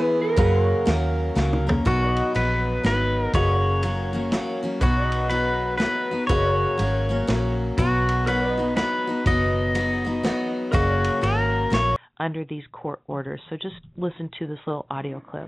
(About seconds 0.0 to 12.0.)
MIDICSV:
0, 0, Header, 1, 7, 480
1, 0, Start_track
1, 0, Key_signature, 5, "major"
1, 0, Tempo, 493016
1, 372, Time_signature, 3, 2, 24, 8
1, 11647, End_track
2, 0, Start_track
2, 0, Title_t, "Pedal steel guitar"
2, 0, Program_c, 0, 26
2, 0, Note_on_c, 0, 68, 67
2, 0, Note_on_c, 0, 71, 69
2, 0, Note_on_c, 0, 76, 69
2, 354, Note_off_c, 0, 68, 0
2, 356, Note_off_c, 0, 71, 0
2, 364, Note_off_c, 0, 76, 0
2, 370, Note_on_c, 0, 70, 74
2, 382, Note_on_c, 0, 71, 68
2, 394, Note_on_c, 0, 78, 67
2, 625, Note_off_c, 0, 71, 0
2, 625, Note_on_c, 0, 73, 68
2, 1794, Note_off_c, 0, 70, 0
2, 1800, Note_off_c, 0, 73, 0
2, 1806, Note_off_c, 0, 78, 0
2, 1814, Note_on_c, 0, 70, 59
2, 1830, Note_on_c, 0, 73, 64
2, 1841, Note_on_c, 0, 78, 61
2, 2009, Note_off_c, 0, 70, 0
2, 2009, Note_on_c, 0, 71, 59
2, 2073, Note_off_c, 0, 73, 0
2, 2073, Note_on_c, 0, 75, 64
2, 3237, Note_off_c, 0, 71, 0
2, 3245, Note_off_c, 0, 75, 0
2, 3251, Note_off_c, 0, 78, 0
2, 3262, Note_on_c, 0, 71, 61
2, 3269, Note_on_c, 0, 75, 67
2, 3277, Note_on_c, 0, 78, 62
2, 3457, Note_off_c, 0, 71, 0
2, 3457, Note_on_c, 0, 70, 61
2, 3512, Note_off_c, 0, 75, 0
2, 3512, Note_on_c, 0, 73, 67
2, 4681, Note_off_c, 0, 70, 0
2, 4684, Note_on_c, 0, 71, 62
2, 4686, Note_off_c, 0, 73, 0
2, 4690, Note_off_c, 0, 78, 0
2, 4695, Note_on_c, 0, 73, 61
2, 4708, Note_on_c, 0, 78, 63
2, 4938, Note_off_c, 0, 73, 0
2, 4938, Note_on_c, 0, 75, 61
2, 6114, Note_off_c, 0, 71, 0
2, 6119, Note_off_c, 0, 75, 0
2, 6126, Note_off_c, 0, 78, 0
2, 6129, Note_on_c, 0, 71, 63
2, 6142, Note_on_c, 0, 75, 61
2, 6151, Note_on_c, 0, 78, 62
2, 6324, Note_off_c, 0, 71, 0
2, 6324, Note_on_c, 0, 70, 63
2, 6386, Note_off_c, 0, 75, 0
2, 6386, Note_on_c, 0, 73, 61
2, 7557, Note_off_c, 0, 70, 0
2, 7563, Note_off_c, 0, 73, 0
2, 7568, Note_off_c, 0, 78, 0
2, 8046, Note_on_c, 0, 70, 62
2, 8058, Note_on_c, 0, 73, 63
2, 8069, Note_on_c, 0, 78, 67
2, 8241, Note_off_c, 0, 70, 0
2, 8241, Note_on_c, 0, 71, 62
2, 8301, Note_off_c, 0, 73, 0
2, 8301, Note_on_c, 0, 75, 63
2, 10425, Note_off_c, 0, 71, 0
2, 10431, Note_off_c, 0, 75, 0
2, 10433, Note_on_c, 0, 70, 68
2, 10436, Note_off_c, 0, 78, 0
2, 10446, Note_on_c, 0, 75, 65
2, 10459, Note_on_c, 0, 78, 60
2, 10689, Note_off_c, 0, 75, 0
2, 10689, Note_on_c, 0, 73, 65
2, 11647, Note_off_c, 0, 70, 0
2, 11647, Note_off_c, 0, 73, 0
2, 11647, Note_off_c, 0, 78, 0
2, 11647, End_track
3, 0, Start_track
3, 0, Title_t, "Pedal steel guitar"
3, 0, Program_c, 1, 26
3, 1822, Note_on_c, 1, 66, 73
3, 2263, Note_off_c, 1, 66, 0
3, 2298, Note_on_c, 1, 71, 78
3, 2778, Note_off_c, 1, 71, 0
3, 2790, Note_on_c, 1, 71, 82
3, 3150, Note_off_c, 1, 71, 0
3, 3150, Note_on_c, 1, 70, 82
3, 3256, Note_off_c, 1, 70, 0
3, 3260, Note_on_c, 1, 73, 91
3, 4475, Note_off_c, 1, 73, 0
3, 4703, Note_on_c, 1, 66, 75
3, 5156, Note_on_c, 1, 71, 86
3, 5191, Note_off_c, 1, 66, 0
3, 5611, Note_off_c, 1, 71, 0
3, 5623, Note_on_c, 1, 71, 90
3, 6100, Note_off_c, 1, 71, 0
3, 6104, Note_on_c, 1, 73, 97
3, 7338, Note_off_c, 1, 73, 0
3, 7581, Note_on_c, 1, 66, 74
3, 8065, Note_on_c, 1, 71, 81
3, 8071, Note_off_c, 1, 66, 0
3, 8527, Note_off_c, 1, 71, 0
3, 8538, Note_on_c, 1, 71, 88
3, 9022, Note_off_c, 1, 71, 0
3, 9026, Note_on_c, 1, 75, 94
3, 10239, Note_off_c, 1, 75, 0
3, 10461, Note_on_c, 1, 66, 89
3, 10934, Note_on_c, 1, 70, 89
3, 10951, Note_off_c, 1, 66, 0
3, 11427, Note_off_c, 1, 70, 0
3, 11429, Note_on_c, 1, 73, 100
3, 11647, Note_off_c, 1, 73, 0
3, 11647, End_track
4, 0, Start_track
4, 0, Title_t, "Clean electric guitar"
4, 0, Program_c, 2, 27
4, 0, Note_on_c, 2, 71, 88
4, 204, Note_off_c, 2, 71, 0
4, 209, Note_on_c, 2, 70, 76
4, 1301, Note_off_c, 2, 70, 0
4, 11647, End_track
5, 0, Start_track
5, 0, Title_t, "Steel-string acoustic guitar"
5, 0, Program_c, 3, 25
5, 0, Note_on_c, 3, 52, 62
5, 0, Note_on_c, 3, 59, 69
5, 0, Note_on_c, 3, 64, 68
5, 0, Note_on_c, 3, 68, 70
5, 354, Note_on_c, 3, 42, 75
5, 356, Note_on_c, 3, 49, 79
5, 360, Note_off_c, 3, 52, 0
5, 362, Note_off_c, 3, 59, 0
5, 364, Note_on_c, 3, 54, 72
5, 366, Note_off_c, 3, 64, 0
5, 366, Note_on_c, 3, 58, 81
5, 369, Note_off_c, 3, 68, 0
5, 370, Note_on_c, 3, 61, 84
5, 373, Note_on_c, 3, 70, 89
5, 822, Note_off_c, 3, 54, 0
5, 832, Note_off_c, 3, 58, 0
5, 833, Note_on_c, 3, 54, 64
5, 839, Note_off_c, 3, 61, 0
5, 842, Note_off_c, 3, 42, 0
5, 843, Note_off_c, 3, 49, 0
5, 844, Note_on_c, 3, 58, 66
5, 845, Note_off_c, 3, 70, 0
5, 851, Note_on_c, 3, 61, 65
5, 856, Note_on_c, 3, 70, 79
5, 1306, Note_off_c, 3, 54, 0
5, 1314, Note_off_c, 3, 58, 0
5, 1318, Note_on_c, 3, 54, 65
5, 1321, Note_off_c, 3, 61, 0
5, 1326, Note_on_c, 3, 58, 67
5, 1333, Note_off_c, 3, 70, 0
5, 1333, Note_on_c, 3, 61, 74
5, 1344, Note_on_c, 3, 70, 74
5, 1610, Note_off_c, 3, 70, 0
5, 1621, Note_off_c, 3, 61, 0
5, 1622, Note_off_c, 3, 54, 0
5, 1622, Note_on_c, 3, 70, 51
5, 1626, Note_off_c, 3, 58, 0
5, 1633, Note_on_c, 3, 61, 47
5, 1638, Note_on_c, 3, 58, 49
5, 1644, Note_on_c, 3, 54, 46
5, 1792, Note_off_c, 3, 54, 0
5, 1801, Note_on_c, 3, 47, 65
5, 1804, Note_on_c, 3, 54, 67
5, 1807, Note_off_c, 3, 70, 0
5, 1810, Note_off_c, 3, 58, 0
5, 1811, Note_off_c, 3, 61, 0
5, 1814, Note_on_c, 3, 59, 73
5, 1815, Note_on_c, 3, 63, 75
5, 1819, Note_on_c, 3, 66, 73
5, 2279, Note_off_c, 3, 54, 0
5, 2282, Note_off_c, 3, 59, 0
5, 2283, Note_on_c, 3, 54, 55
5, 2285, Note_off_c, 3, 47, 0
5, 2292, Note_off_c, 3, 63, 0
5, 2294, Note_on_c, 3, 59, 55
5, 2302, Note_on_c, 3, 63, 59
5, 2303, Note_off_c, 3, 66, 0
5, 2307, Note_on_c, 3, 66, 64
5, 2756, Note_off_c, 3, 54, 0
5, 2756, Note_off_c, 3, 59, 0
5, 2760, Note_on_c, 3, 54, 54
5, 2767, Note_off_c, 3, 63, 0
5, 2768, Note_on_c, 3, 59, 52
5, 2778, Note_on_c, 3, 63, 60
5, 2779, Note_off_c, 3, 66, 0
5, 2783, Note_on_c, 3, 66, 57
5, 3248, Note_on_c, 3, 42, 63
5, 3249, Note_off_c, 3, 59, 0
5, 3250, Note_on_c, 3, 49, 78
5, 3252, Note_off_c, 3, 54, 0
5, 3254, Note_off_c, 3, 63, 0
5, 3255, Note_on_c, 3, 58, 78
5, 3256, Note_on_c, 3, 54, 74
5, 3260, Note_off_c, 3, 66, 0
5, 3261, Note_on_c, 3, 61, 74
5, 3264, Note_on_c, 3, 66, 77
5, 3721, Note_off_c, 3, 54, 0
5, 3722, Note_off_c, 3, 58, 0
5, 3724, Note_on_c, 3, 54, 59
5, 3729, Note_off_c, 3, 42, 0
5, 3729, Note_off_c, 3, 61, 0
5, 3730, Note_off_c, 3, 49, 0
5, 3734, Note_on_c, 3, 58, 56
5, 3741, Note_on_c, 3, 61, 63
5, 3748, Note_off_c, 3, 66, 0
5, 3752, Note_on_c, 3, 66, 55
5, 4008, Note_off_c, 3, 66, 0
5, 4020, Note_off_c, 3, 61, 0
5, 4020, Note_on_c, 3, 66, 55
5, 4024, Note_off_c, 3, 58, 0
5, 4026, Note_off_c, 3, 54, 0
5, 4031, Note_on_c, 3, 61, 52
5, 4036, Note_on_c, 3, 58, 43
5, 4042, Note_on_c, 3, 54, 43
5, 4201, Note_off_c, 3, 54, 0
5, 4206, Note_off_c, 3, 66, 0
5, 4211, Note_off_c, 3, 58, 0
5, 4211, Note_off_c, 3, 61, 0
5, 4213, Note_on_c, 3, 54, 61
5, 4223, Note_on_c, 3, 58, 61
5, 4226, Note_on_c, 3, 61, 64
5, 4235, Note_on_c, 3, 66, 70
5, 4493, Note_off_c, 3, 66, 0
5, 4500, Note_off_c, 3, 61, 0
5, 4504, Note_on_c, 3, 66, 55
5, 4510, Note_off_c, 3, 54, 0
5, 4512, Note_off_c, 3, 58, 0
5, 4512, Note_on_c, 3, 61, 47
5, 4523, Note_on_c, 3, 58, 43
5, 4528, Note_on_c, 3, 54, 40
5, 4677, Note_off_c, 3, 54, 0
5, 4683, Note_on_c, 3, 47, 67
5, 4688, Note_off_c, 3, 66, 0
5, 4689, Note_on_c, 3, 54, 77
5, 4691, Note_off_c, 3, 58, 0
5, 4692, Note_off_c, 3, 61, 0
5, 4695, Note_on_c, 3, 59, 77
5, 4696, Note_on_c, 3, 63, 86
5, 4703, Note_on_c, 3, 66, 72
5, 5153, Note_off_c, 3, 54, 0
5, 5155, Note_off_c, 3, 59, 0
5, 5157, Note_on_c, 3, 54, 53
5, 5162, Note_off_c, 3, 63, 0
5, 5167, Note_off_c, 3, 47, 0
5, 5167, Note_on_c, 3, 59, 57
5, 5173, Note_on_c, 3, 63, 59
5, 5174, Note_off_c, 3, 66, 0
5, 5178, Note_on_c, 3, 66, 60
5, 5628, Note_off_c, 3, 54, 0
5, 5632, Note_off_c, 3, 59, 0
5, 5632, Note_on_c, 3, 54, 55
5, 5643, Note_off_c, 3, 63, 0
5, 5643, Note_on_c, 3, 59, 60
5, 5655, Note_on_c, 3, 63, 64
5, 5658, Note_off_c, 3, 66, 0
5, 5662, Note_on_c, 3, 66, 61
5, 5938, Note_off_c, 3, 66, 0
5, 5940, Note_off_c, 3, 54, 0
5, 5946, Note_off_c, 3, 59, 0
5, 5949, Note_on_c, 3, 66, 41
5, 5952, Note_off_c, 3, 63, 0
5, 5962, Note_on_c, 3, 63, 41
5, 5972, Note_on_c, 3, 59, 33
5, 6125, Note_off_c, 3, 66, 0
5, 6125, Note_on_c, 3, 42, 75
5, 6126, Note_on_c, 3, 49, 74
5, 6128, Note_off_c, 3, 59, 0
5, 6128, Note_on_c, 3, 54, 77
5, 6131, Note_off_c, 3, 63, 0
5, 6132, Note_on_c, 3, 58, 76
5, 6135, Note_on_c, 3, 61, 73
5, 6137, Note_on_c, 3, 66, 79
5, 6594, Note_off_c, 3, 54, 0
5, 6597, Note_on_c, 3, 54, 53
5, 6598, Note_off_c, 3, 58, 0
5, 6607, Note_off_c, 3, 61, 0
5, 6608, Note_off_c, 3, 42, 0
5, 6609, Note_off_c, 3, 49, 0
5, 6609, Note_on_c, 3, 58, 54
5, 6618, Note_on_c, 3, 61, 56
5, 6621, Note_off_c, 3, 66, 0
5, 6625, Note_on_c, 3, 66, 65
5, 6891, Note_off_c, 3, 66, 0
5, 6903, Note_off_c, 3, 54, 0
5, 6903, Note_on_c, 3, 66, 51
5, 6904, Note_off_c, 3, 61, 0
5, 6909, Note_off_c, 3, 58, 0
5, 6915, Note_on_c, 3, 61, 50
5, 6920, Note_on_c, 3, 58, 41
5, 6930, Note_on_c, 3, 54, 42
5, 7071, Note_off_c, 3, 54, 0
5, 7082, Note_off_c, 3, 58, 0
5, 7082, Note_on_c, 3, 54, 63
5, 7088, Note_off_c, 3, 61, 0
5, 7088, Note_off_c, 3, 66, 0
5, 7093, Note_on_c, 3, 58, 60
5, 7099, Note_on_c, 3, 61, 61
5, 7109, Note_on_c, 3, 66, 62
5, 7572, Note_on_c, 3, 47, 68
5, 7573, Note_off_c, 3, 58, 0
5, 7574, Note_off_c, 3, 54, 0
5, 7576, Note_off_c, 3, 61, 0
5, 7578, Note_on_c, 3, 54, 67
5, 7585, Note_on_c, 3, 59, 73
5, 7588, Note_off_c, 3, 66, 0
5, 7588, Note_on_c, 3, 63, 78
5, 7592, Note_on_c, 3, 66, 80
5, 8048, Note_off_c, 3, 54, 0
5, 8052, Note_off_c, 3, 47, 0
5, 8052, Note_off_c, 3, 59, 0
5, 8052, Note_on_c, 3, 54, 54
5, 8055, Note_off_c, 3, 63, 0
5, 8064, Note_on_c, 3, 59, 59
5, 8067, Note_on_c, 3, 63, 55
5, 8070, Note_off_c, 3, 66, 0
5, 8074, Note_on_c, 3, 66, 62
5, 8339, Note_off_c, 3, 66, 0
5, 8350, Note_on_c, 3, 66, 46
5, 8351, Note_off_c, 3, 54, 0
5, 8352, Note_off_c, 3, 63, 0
5, 8356, Note_off_c, 3, 59, 0
5, 8364, Note_on_c, 3, 63, 42
5, 8372, Note_on_c, 3, 59, 38
5, 8532, Note_off_c, 3, 66, 0
5, 8533, Note_off_c, 3, 59, 0
5, 8533, Note_on_c, 3, 54, 52
5, 8539, Note_off_c, 3, 63, 0
5, 8545, Note_on_c, 3, 59, 63
5, 8556, Note_on_c, 3, 63, 56
5, 8558, Note_on_c, 3, 66, 58
5, 8822, Note_off_c, 3, 66, 0
5, 8831, Note_off_c, 3, 54, 0
5, 8833, Note_on_c, 3, 66, 45
5, 8837, Note_off_c, 3, 59, 0
5, 8838, Note_off_c, 3, 63, 0
5, 8850, Note_on_c, 3, 63, 44
5, 8860, Note_on_c, 3, 59, 37
5, 9011, Note_off_c, 3, 59, 0
5, 9014, Note_off_c, 3, 63, 0
5, 9014, Note_off_c, 3, 66, 0
5, 9014, Note_on_c, 3, 47, 71
5, 9022, Note_on_c, 3, 54, 70
5, 9023, Note_on_c, 3, 59, 72
5, 9026, Note_on_c, 3, 63, 79
5, 9034, Note_on_c, 3, 66, 78
5, 9484, Note_off_c, 3, 54, 0
5, 9485, Note_off_c, 3, 59, 0
5, 9488, Note_on_c, 3, 54, 62
5, 9490, Note_off_c, 3, 63, 0
5, 9493, Note_off_c, 3, 47, 0
5, 9496, Note_on_c, 3, 59, 58
5, 9501, Note_on_c, 3, 63, 62
5, 9507, Note_off_c, 3, 66, 0
5, 9511, Note_on_c, 3, 66, 60
5, 9769, Note_off_c, 3, 66, 0
5, 9781, Note_on_c, 3, 66, 52
5, 9788, Note_off_c, 3, 63, 0
5, 9789, Note_off_c, 3, 54, 0
5, 9793, Note_off_c, 3, 59, 0
5, 9799, Note_on_c, 3, 63, 47
5, 9805, Note_on_c, 3, 59, 44
5, 9963, Note_off_c, 3, 59, 0
5, 9964, Note_on_c, 3, 54, 65
5, 9967, Note_off_c, 3, 66, 0
5, 9968, Note_off_c, 3, 63, 0
5, 9975, Note_on_c, 3, 59, 71
5, 9980, Note_on_c, 3, 63, 75
5, 9986, Note_on_c, 3, 66, 67
5, 10439, Note_on_c, 3, 42, 66
5, 10443, Note_off_c, 3, 54, 0
5, 10445, Note_on_c, 3, 49, 71
5, 10447, Note_off_c, 3, 59, 0
5, 10447, Note_on_c, 3, 54, 71
5, 10451, Note_on_c, 3, 58, 80
5, 10452, Note_off_c, 3, 66, 0
5, 10454, Note_off_c, 3, 63, 0
5, 10456, Note_on_c, 3, 66, 78
5, 10458, Note_on_c, 3, 61, 84
5, 10915, Note_off_c, 3, 54, 0
5, 10916, Note_off_c, 3, 58, 0
5, 10919, Note_on_c, 3, 54, 53
5, 10925, Note_off_c, 3, 42, 0
5, 10927, Note_off_c, 3, 61, 0
5, 10928, Note_off_c, 3, 49, 0
5, 10928, Note_on_c, 3, 58, 60
5, 10938, Note_off_c, 3, 66, 0
5, 10939, Note_on_c, 3, 61, 58
5, 10942, Note_on_c, 3, 66, 60
5, 11391, Note_off_c, 3, 54, 0
5, 11395, Note_off_c, 3, 58, 0
5, 11395, Note_on_c, 3, 54, 53
5, 11401, Note_off_c, 3, 61, 0
5, 11407, Note_on_c, 3, 58, 61
5, 11413, Note_on_c, 3, 61, 61
5, 11418, Note_off_c, 3, 66, 0
5, 11422, Note_on_c, 3, 66, 62
5, 11647, Note_off_c, 3, 54, 0
5, 11647, Note_off_c, 3, 58, 0
5, 11647, Note_off_c, 3, 61, 0
5, 11647, Note_off_c, 3, 66, 0
5, 11647, End_track
6, 0, Start_track
6, 0, Title_t, "Fingered electric bass"
6, 0, Program_c, 4, 33
6, 367, Note_on_c, 4, 42, 91
6, 706, Note_off_c, 4, 42, 0
6, 848, Note_on_c, 4, 39, 83
6, 1257, Note_off_c, 4, 39, 0
6, 1325, Note_on_c, 4, 37, 80
6, 1735, Note_off_c, 4, 37, 0
6, 1811, Note_on_c, 4, 35, 80
6, 2148, Note_off_c, 4, 35, 0
6, 2293, Note_on_c, 4, 34, 72
6, 2699, Note_off_c, 4, 34, 0
6, 2766, Note_on_c, 4, 32, 70
6, 3176, Note_off_c, 4, 32, 0
6, 3250, Note_on_c, 4, 30, 84
6, 4263, Note_off_c, 4, 30, 0
6, 4683, Note_on_c, 4, 35, 83
6, 5700, Note_off_c, 4, 35, 0
6, 6129, Note_on_c, 4, 30, 92
6, 6468, Note_off_c, 4, 30, 0
6, 6613, Note_on_c, 4, 32, 80
6, 7021, Note_off_c, 4, 32, 0
6, 7092, Note_on_c, 4, 34, 72
6, 7500, Note_off_c, 4, 34, 0
6, 7575, Note_on_c, 4, 35, 80
6, 8588, Note_off_c, 4, 35, 0
6, 9012, Note_on_c, 4, 30, 77
6, 10025, Note_off_c, 4, 30, 0
6, 10452, Note_on_c, 4, 30, 87
6, 10790, Note_off_c, 4, 30, 0
6, 10932, Note_on_c, 4, 32, 73
6, 11340, Note_off_c, 4, 32, 0
6, 11408, Note_on_c, 4, 34, 70
6, 11647, Note_off_c, 4, 34, 0
6, 11647, End_track
7, 0, Start_track
7, 0, Title_t, "Drums"
7, 362, Note_on_c, 9, 51, 56
7, 365, Note_on_c, 9, 36, 100
7, 459, Note_off_c, 9, 51, 0
7, 462, Note_off_c, 9, 36, 0
7, 845, Note_on_c, 9, 38, 89
7, 845, Note_on_c, 9, 51, 60
7, 942, Note_off_c, 9, 38, 0
7, 942, Note_off_c, 9, 51, 0
7, 1326, Note_on_c, 9, 38, 59
7, 1423, Note_off_c, 9, 38, 0
7, 1488, Note_on_c, 9, 47, 67
7, 1586, Note_off_c, 9, 47, 0
7, 1644, Note_on_c, 9, 43, 102
7, 1741, Note_off_c, 9, 43, 0
7, 1805, Note_on_c, 9, 51, 57
7, 1808, Note_on_c, 9, 36, 91
7, 1902, Note_off_c, 9, 51, 0
7, 1906, Note_off_c, 9, 36, 0
7, 2107, Note_on_c, 9, 51, 55
7, 2204, Note_off_c, 9, 51, 0
7, 2291, Note_on_c, 9, 51, 59
7, 2388, Note_off_c, 9, 51, 0
7, 2768, Note_on_c, 9, 38, 79
7, 2768, Note_on_c, 9, 51, 54
7, 2865, Note_off_c, 9, 38, 0
7, 2865, Note_off_c, 9, 51, 0
7, 3245, Note_on_c, 9, 51, 58
7, 3249, Note_on_c, 9, 36, 90
7, 3343, Note_off_c, 9, 51, 0
7, 3346, Note_off_c, 9, 36, 0
7, 3726, Note_on_c, 9, 51, 56
7, 3823, Note_off_c, 9, 51, 0
7, 4203, Note_on_c, 9, 38, 68
7, 4203, Note_on_c, 9, 51, 53
7, 4300, Note_off_c, 9, 38, 0
7, 4300, Note_off_c, 9, 51, 0
7, 4681, Note_on_c, 9, 51, 50
7, 4687, Note_on_c, 9, 36, 97
7, 4778, Note_off_c, 9, 51, 0
7, 4784, Note_off_c, 9, 36, 0
7, 4983, Note_on_c, 9, 51, 54
7, 5080, Note_off_c, 9, 51, 0
7, 5163, Note_on_c, 9, 51, 57
7, 5261, Note_off_c, 9, 51, 0
7, 5644, Note_on_c, 9, 38, 75
7, 5644, Note_on_c, 9, 51, 53
7, 5742, Note_off_c, 9, 38, 0
7, 5742, Note_off_c, 9, 51, 0
7, 6127, Note_on_c, 9, 51, 53
7, 6129, Note_on_c, 9, 36, 92
7, 6224, Note_off_c, 9, 51, 0
7, 6227, Note_off_c, 9, 36, 0
7, 6610, Note_on_c, 9, 51, 62
7, 6707, Note_off_c, 9, 51, 0
7, 7090, Note_on_c, 9, 38, 81
7, 7090, Note_on_c, 9, 51, 57
7, 7187, Note_off_c, 9, 38, 0
7, 7187, Note_off_c, 9, 51, 0
7, 7571, Note_on_c, 9, 51, 54
7, 7573, Note_on_c, 9, 36, 101
7, 7668, Note_off_c, 9, 51, 0
7, 7671, Note_off_c, 9, 36, 0
7, 7872, Note_on_c, 9, 51, 54
7, 7970, Note_off_c, 9, 51, 0
7, 8053, Note_on_c, 9, 51, 57
7, 8150, Note_off_c, 9, 51, 0
7, 8533, Note_on_c, 9, 38, 73
7, 8533, Note_on_c, 9, 51, 49
7, 8631, Note_off_c, 9, 38, 0
7, 8631, Note_off_c, 9, 51, 0
7, 9012, Note_on_c, 9, 51, 58
7, 9013, Note_on_c, 9, 36, 93
7, 9109, Note_off_c, 9, 51, 0
7, 9111, Note_off_c, 9, 36, 0
7, 9492, Note_on_c, 9, 51, 58
7, 9589, Note_off_c, 9, 51, 0
7, 9973, Note_on_c, 9, 38, 79
7, 9973, Note_on_c, 9, 51, 57
7, 10070, Note_off_c, 9, 38, 0
7, 10070, Note_off_c, 9, 51, 0
7, 10452, Note_on_c, 9, 36, 101
7, 10453, Note_on_c, 9, 51, 58
7, 10549, Note_off_c, 9, 36, 0
7, 10550, Note_off_c, 9, 51, 0
7, 10753, Note_on_c, 9, 51, 62
7, 10850, Note_off_c, 9, 51, 0
7, 10936, Note_on_c, 9, 51, 60
7, 11034, Note_off_c, 9, 51, 0
7, 11417, Note_on_c, 9, 38, 74
7, 11417, Note_on_c, 9, 51, 61
7, 11514, Note_off_c, 9, 38, 0
7, 11514, Note_off_c, 9, 51, 0
7, 11647, End_track
0, 0, End_of_file